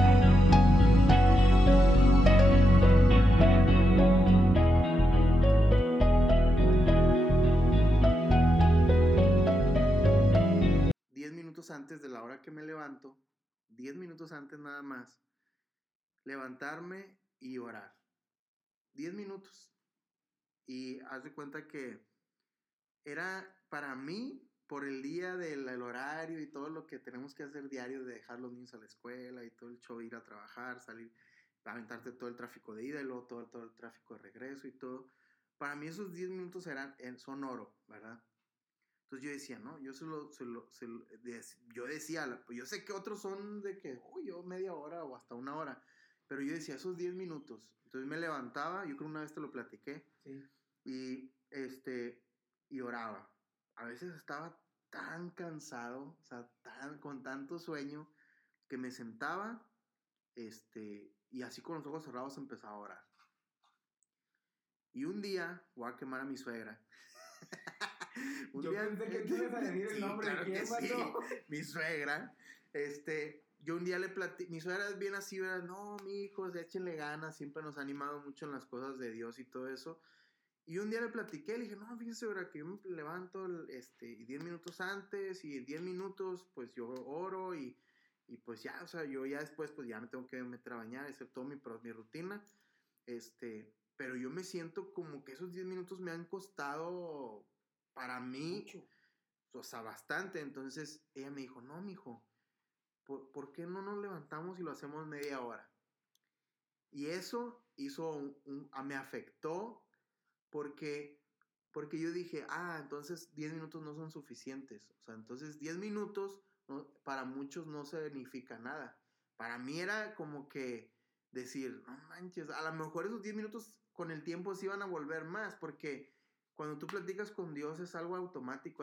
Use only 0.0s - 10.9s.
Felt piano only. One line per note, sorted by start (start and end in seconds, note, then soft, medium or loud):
0.00 0.54 F#5 loud
0.52 1.11 G#5 loud
1.09 1.69 F#5 loud
1.67 2.26 C#5 medium
2.26 2.39 D#5 loud
2.39 2.83 C#5 loud
2.83 3.42 B4 medium
3.41 4.23 E5 medium
3.98 4.57 C#5 medium
4.56 5.45 D#5 medium
5.43 5.72 C#5 medium
5.72 6.01 B4 medium
6.01 6.30 D#5 medium
6.29 6.69 E5 medium
6.88 8.06 D#5 medium
8.04 8.32 E5 medium
8.31 8.60 F#5 medium
8.61 8.89 G#5 medium
8.89 9.18 B4 medium
9.18 9.47 C#5 medium
9.47 9.76 E5 medium
9.76 10.05 D#5 medium
10.05 10.34 C#5 medium
10.35 10.87 E5 medium